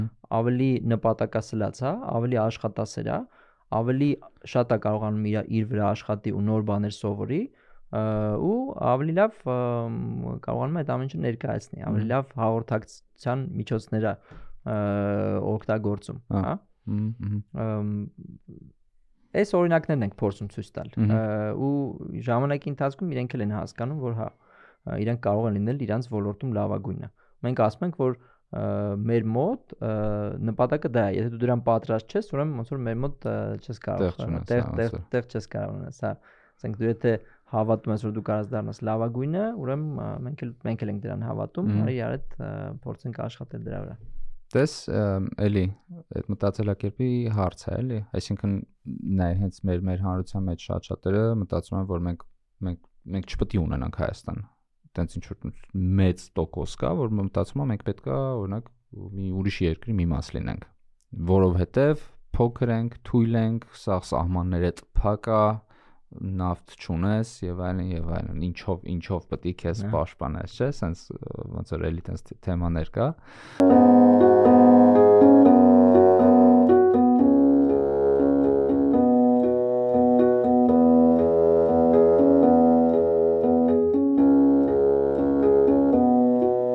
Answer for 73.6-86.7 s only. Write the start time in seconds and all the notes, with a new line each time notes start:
73.70 G#2 B3
74.20 F#4
74.45 B3
74.95 G#4
75.21 C#4
75.45 F#2 B3
75.95 F#4
76.19 B3
76.69 F#4
76.94 B3
77.19 C#2 C#4
77.69 G#4
78.19 C#4
78.44 G#4
78.69 C#4
78.93 B2 B3
79.43 F#4
79.94 B3
80.19 F#4
80.44 B3
80.68 E2 B3
81.19 G#4
81.68 B3
81.93 G#4
82.19 C#4
82.43 B3
82.93 G#4
83.43 B3
83.68 G#4
83.94 C#4
84.18 C#2 C#4
84.68 G#4
85.18 C#4
85.43 G#4
85.67 C#4
85.92 B2 B3
86.42 F#4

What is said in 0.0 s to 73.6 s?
ավելի նպատակասլաց է, ավելի աշխատասեր է, ավելի շատ է կարողանում իր իր վրա աշխատի ու նոր բաներ սովորի ու ավելի լավ կարողանում է այդ ամենը ներկայացնի, ավելի լավ հաղորդակցության միջոցները օգտագործում, հա։ Այս օրինակներն ենք փորձում ցույց տալ ու ժամանակի ընթացքում իրենք էլ են հասկանում, որ հա իրենք կարող են լինել իրանց ոլորտում լավագույնը։ Մենք ասում ենք, որ մեր մոտ նպատակը դա է եթե դու դրան պատրաստ ես ուրեմն ոնց որ մեր մոտ չես կարող տեղ տեղ տեղ չես կարող ունես հա ասենք դու եթե հավատում ես որ դու կարաս դառնաս լավագույնը ուրեմն մենք էլ մենք էլ ենք դրան հավատում արի այդ փորձենք աշխատել դրա վրա Տես էլի այդ մտածելակերպի հարց է էլի այսինքն նայ հենց մեր մեր հանրության մեջ շատ շատերը մտածում են որ մենք մենք մենք չպետք է ունենանք Հայաստան տենց ինչ որ մեծ տոկոս կա, որ մտածում եմ մենք պետքա օրինակ մի ուրիշ երկրի մի մաս լինենք, որովհետև փոքր ենք, թույլ ենք, սա սահմանները տփակա, նավթ չունես եւ այլն եւ այլն ինչով ինչով պետք է քեզ պաշտպանես չէ սենց ոնց որ էլի տենց թեմաներ կա